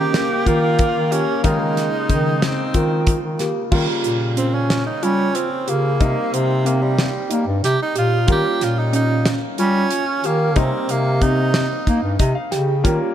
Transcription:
0.00 1.41 C#3 soft
0.00 1.41 G3 medium
0.00 1.40 A#3 medium
0.00 1.46 A#3 loud
0.00 0.25 C#4 medium
0.00 1.40 F4 medium
0.00 0.48 G4 medium
0.14 snare medium
0.14 closed hi-hat medium
0.46 0.89 D#3 medium
0.46 0.90 F4 medium
0.46 1.13 F4 medium
0.46 kick medium
0.46 closed hi-hat medium
0.79 kick loud
0.79 closed hi-hat medium
0.95 1.24 D#3 medium
1.12 1.43 C#4 medium
1.12 1.34 G4 medium
1.12 closed hi-hat soft
1.44 3.69 C#3 medium
1.44 1.59 D#3 medium
1.44 2.44 G#3 medium
1.44 3.69 G#3 medium
1.44 3.69 A#3 medium
1.44 1.88 D#4 medium
1.44 3.36 D#4 medium
1.44 3.69 F4 medium
1.44 kick loud
1.44 closed hi-hat medium
1.60 1.89 D#3 medium
1.77 snare soft
1.77 closed hi-hat medium
2.09 2.53 C#3 medium
2.09 2.38 D#3 medium
2.09 kick medium
2.09 closed hi-hat medium
2.42 3.13 C4 medium
2.42 snare loud
2.42 closed hi-hat medium
2.74 3.17 D#3 medium
2.74 3.19 F4 medium
2.74 kick medium
2.74 closed hi-hat medium
3.07 kick loud
3.07 closed hi-hat medium
3.24 3.52 D#3 medium
3.39 3.70 A#3 medium
3.39 3.62 G4 medium
3.39 snare soft
3.39 closed hi-hat medium
3.72 5.96 C#3 medium
3.72 3.86 D#3 medium
3.72 5.96 G3 medium
3.72 5.96 A#3 medium
3.72 4.16 F4 medium
3.72 5.96 F4 medium
3.72 kick loud
3.72 crash medium
4.04 4.90 A#2 medium
4.04 closed hi-hat medium
4.37 4.56 C4 medium
4.37 4.81 C#4 medium
4.37 closed hi-hat medium
4.54 4.85 C#4 medium
4.70 snare loud
4.70 closed hi-hat medium
4.86 5.05 D#4 medium
5.03 5.31 G3 medium
5.03 5.37 C#4 medium
5.03 5.47 F4 medium
5.03 closed hi-hat soft
5.35 5.70 C4 medium
5.35 closed hi-hat medium
5.68 6.02 C#3 medium
5.68 6.35 A#3 medium
5.68 5.90 G4 medium
5.68 closed hi-hat soft
6.00 6.15 C3 medium
6.00 8.24 G3 medium
6.00 8.24 A#3 medium
6.00 8.24 C4 medium
6.00 8.24 D#4 medium
6.00 6.45 D#4 medium
6.00 kick loud
6.00 closed hi-hat medium
6.33 7.18 C3 medium
6.33 6.68 C4 medium
6.33 closed hi-hat medium
6.65 6.84 A#3 medium
6.65 7.09 C4 medium
6.65 closed hi-hat medium
6.82 7.47 G3 medium
6.99 snare medium
6.99 closed hi-hat medium
7.30 7.45 A#3 medium
7.30 7.74 D#4 medium
7.30 closed hi-hat medium
7.47 7.61 G2 medium
7.63 7.78 C3 medium
7.63 7.79 G4 medium
7.63 snare soft
7.63 closed hi-hat medium
7.82 7.96 D#4 medium
7.95 8.24 A#2 medium
7.95 8.27 F4 medium
7.95 8.18 G4 medium
7.95 closed hi-hat medium
8.27 8.43 D#3 medium
8.27 10.53 G3 medium
8.27 10.53 A#3 medium
8.27 10.53 C#4 medium
8.27 8.72 F4 medium
8.27 10.53 F4 medium
8.27 kick loud
8.27 closed hi-hat medium
8.32 8.65 G4 medium
8.61 9.47 A#2 medium
8.61 8.80 F4 medium
8.61 snare soft
8.61 closed hi-hat medium
8.79 8.94 D#4 medium
8.93 9.37 C#4 medium
8.93 9.30 D#4 medium
8.93 closed hi-hat medium
9.26 snare loud
9.26 closed hi-hat medium
9.58 9.87 G3 loud
9.58 10.27 C#4 medium
9.58 10.03 F4 medium
9.58 closed hi-hat medium
9.91 closed hi-hat medium
10.24 10.58 D#3 medium
10.24 10.59 A#3 medium
10.24 10.46 G4 medium
10.24 closed hi-hat soft
10.56 10.71 C3 medium
10.56 12.80 G3 medium
10.56 12.80 A#3 medium
10.56 12.80 C4 medium
10.56 10.92 C4 medium
10.56 12.80 D#4 medium
10.56 11.01 D#4 medium
10.56 kick loud
10.56 closed hi-hat medium
10.89 11.74 C3 medium
10.89 11.23 A#3 medium
10.89 closed hi-hat medium
11.21 11.66 C4 medium
11.21 12.19 D#4 medium
11.21 kick medium
11.21 closed hi-hat medium
11.54 snare loud
11.54 closed hi-hat medium
11.87 12.01 A#3 medium
11.87 12.31 D#4 medium
11.87 kick medium
11.87 closed hi-hat medium
12.03 12.17 G2 medium
12.19 12.34 C3 medium
12.19 12.34 D#5 medium
12.19 kick loud
12.19 closed hi-hat medium
12.35 12.50 F5 medium
12.51 12.80 C#3 medium
12.51 12.74 G4 medium
12.51 12.82 G5 medium
12.51 snare soft
12.51 closed hi-hat medium
12.84 12.99 D#3 medium
12.84 13.15 G3 medium
12.84 13.15 A#3 medium
12.84 13.15 C#4 medium
12.84 13.15 F4 medium
12.84 kick loud
12.84 closed hi-hat medium

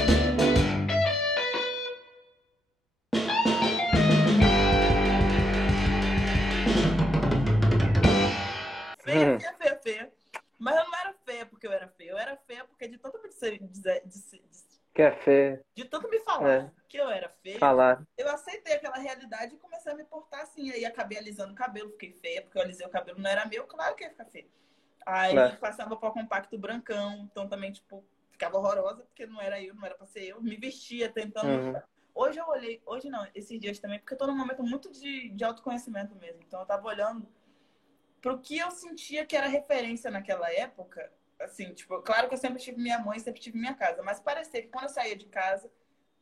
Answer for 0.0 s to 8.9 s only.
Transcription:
0.00 0.25 D5 medium
0.08 0.55 D2 medium
0.08 0.36 D3 medium
0.08 0.36 B3 medium
0.08 snare loud
0.08 closed hi-hat medium
0.37 0.54 D3 medium
0.37 0.54 A3 medium
0.37 0.54 B3 medium
0.37 0.55 B3 medium
0.37 0.55 D4 medium
0.37 0.55 F4 medium
0.37 0.55 G4 medium
0.37 snare soft
0.37 closed hi-hat medium
0.42 0.57 B4 medium
0.55 0.83 G2 medium
0.55 0.96 G2 medium
0.55 0.84 D3 medium
0.55 kick loud
0.55 snare soft
0.55 closed hi-hat medium
0.55 crash medium
0.90 1.05 E5 medium
1.06 1.35 D5 loud
1.37 1.53 B4 medium
1.55 1.84 B4 medium
3.13 snare medium
3.30 3.61 A#5 loud
3.45 snare medium
3.62 3.79 G5 medium
3.62 snare medium
3.79 3.96 F5 medium
3.93 4.21 G#2 medium
3.93 4.40 G#2 medium
3.93 4.21 D#3 medium
3.93 4.25 D#5 medium
3.93 kick medium
3.93 snare medium
4.09 snare medium
4.24 4.40 G#2 medium
4.24 4.40 F3 medium
4.24 snare medium
4.39 7.93 G1 medium
4.39 7.95 G2 medium
4.39 7.96 G3 medium
4.39 7.96 B3 medium
4.39 7.97 D4 medium
4.39 7.96 F4 medium
4.39 7.93 G4 loud
4.39 7.97 A4 medium
4.39 7.93 G5 medium
4.39 kick medium
4.39 crash medium
4.44 7.98 F4 loud
4.44 7.98 B4 loud
4.72 kick medium
4.72 crash soft
4.82 crash soft
4.90 kick medium
4.90 crash soft
5.05 crash soft
5.21 kick medium
5.21 crash soft
5.29 crash soft
5.38 kick medium
5.38 crash soft
5.53 crash soft
5.69 kick medium
5.69 crash medium
5.77 crash soft
5.86 kick medium
5.86 crash soft
6.02 crash soft
6.18 kick medium
6.18 crash soft
6.27 crash soft
6.35 kick medium
6.35 crash soft
6.51 crash medium
6.66 snare medium
6.75 snare loud
6.84 high tom medium
6.99 high tom medium
7.14 high tom loud
7.23 mid tom medium
7.31 mid tom loud
7.46 mid tom medium
7.62 mid tom loud
7.71 mid tom loud
7.80 floor tom loud
7.95 floor tom loud
8.03 8.21 G1 medium
8.03 8.22 G2 medium
8.03 8.22 G3 medium
8.03 8.23 G3 medium
8.03 8.23 B3 medium
8.03 8.22 D4 medium
8.03 8.23 F4 medium
8.03 8.24 F4 medium
8.03 8.23 G4 medium
8.03 8.24 A4 medium
8.03 8.24 B4 medium
8.03 8.22 G5 medium
8.03 kick loud
8.03 snare loud
8.03 crash medium

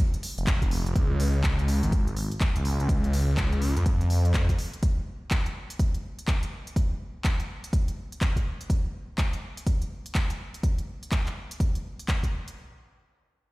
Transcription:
0.14 closed hi-hat soft
0.23 open hi-hat loud
0.38 0.60 F1 loud
0.38 closed hi-hat soft
0.47 kick loud
0.47 clap loud
0.47 closed hi-hat medium
0.62 0.84 F1 loud
0.62 kick medium
0.62 closed hi-hat soft
0.71 open hi-hat medium
0.86 0.94 F1 loud
0.86 closed hi-hat soft
0.96 1.18 C#2 medium
0.96 kick loud
0.96 closed hi-hat medium
1.20 1.56 C#2 medium
1.20 open hi-hat loud
1.44 kick loud
1.44 clap loud
1.44 closed hi-hat medium
1.59 1.81 C#2 medium
1.59 closed hi-hat soft
1.68 open hi-hat loud
1.83 2.29 G#1 loud
1.83 closed hi-hat soft
1.92 kick loud
1.92 closed hi-hat medium
2.07 closed hi-hat soft
2.17 open hi-hat loud
2.32 closed hi-hat soft
2.41 kick loud
2.41 clap loud
2.41 closed hi-hat medium
2.56 2.77 C#2 medium
2.56 closed hi-hat soft
2.65 open hi-hat medium
2.80 3.26 C#2 loud
2.80 closed hi-hat soft
2.89 kick loud
2.89 closed hi-hat medium
3.04 closed hi-hat soft
3.13 open hi-hat loud
3.28 3.74 C#2 medium
3.37 kick loud
3.37 clap loud
3.37 closed hi-hat medium
3.52 closed hi-hat soft
3.62 open hi-hat medium
3.77 4.09 F2 loud
3.77 closed hi-hat soft
3.86 kick loud
3.86 closed hi-hat medium
4.01 closed hi-hat soft
4.10 4.47 F2 medium
4.10 open hi-hat loud
4.25 closed hi-hat soft
4.34 kick loud
4.34 clap loud
4.34 closed hi-hat medium
4.49 kick medium
4.49 closed hi-hat soft
4.59 open hi-hat medium
4.73 closed hi-hat soft
4.83 kick loud
4.83 closed hi-hat medium
5.31 kick loud
5.31 clap loud
5.31 closed hi-hat medium
5.46 closed hi-hat soft
5.70 closed hi-hat soft
5.79 kick loud
5.79 closed hi-hat medium
5.94 closed hi-hat soft
6.19 closed hi-hat soft
6.28 kick loud
6.28 clap loud
6.28 closed hi-hat medium
6.43 closed hi-hat soft
6.67 closed hi-hat soft
6.76 kick loud
6.76 closed hi-hat medium
7.25 kick loud
7.25 clap loud
7.25 closed hi-hat medium
7.40 closed hi-hat soft
7.64 closed hi-hat soft
7.73 kick loud
7.73 closed hi-hat medium
7.88 closed hi-hat soft
8.12 closed hi-hat soft
8.21 kick loud
8.21 clap loud
8.21 closed hi-hat medium
8.36 kick medium
8.36 closed hi-hat soft
8.61 closed hi-hat soft
8.70 kick loud
8.70 closed hi-hat medium
9.18 kick loud
9.18 clap loud
9.18 closed hi-hat medium
9.33 closed hi-hat soft
9.57 closed hi-hat soft
9.67 kick loud
9.67 closed hi-hat medium
9.82 closed hi-hat soft
10.06 closed hi-hat soft
10.15 kick loud
10.15 clap loud
10.15 closed hi-hat medium
10.30 closed hi-hat soft
10.54 closed hi-hat soft
10.63 kick loud
10.63 closed hi-hat medium
10.78 closed hi-hat soft
11.03 closed hi-hat soft
11.12 kick loud
11.12 clap loud
11.12 closed hi-hat medium
11.27 clap soft
11.27 closed hi-hat soft
11.51 closed hi-hat medium
11.60 kick loud
11.60 closed hi-hat medium
11.75 closed hi-hat soft
11.99 closed hi-hat soft
12.08 kick loud
12.08 clap loud
12.08 closed hi-hat medium
12.23 kick medium
12.23 closed hi-hat soft
12.48 closed hi-hat soft

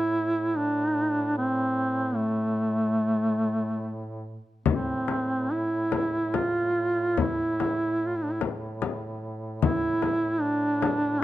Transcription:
0.00 4.49 A2 soft
0.00 0.59 E4 loud
0.58 1.37 D4 medium
1.38 2.17 C4 medium
2.15 4.24 A3 medium
4.66 11.23 A2 soft
4.66 5.54 C4 medium
4.66 frame drum medium
5.08 frame drum soft
5.52 6.38 E4 medium
5.92 frame drum medium
6.34 7.21 F4 medium
6.34 frame drum medium
7.17 8.07 E4 medium
7.17 frame drum medium
7.60 frame drum soft
8.06 8.18 F4 medium
8.16 8.25 E4 medium
8.23 8.34 D4 medium
8.32 8.42 E4 medium
8.41 frame drum medium
8.82 frame drum medium
9.62 10.43 E4 loud
9.62 frame drum medium
10.02 frame drum soft
10.42 11.22 D4 medium
10.82 frame drum medium

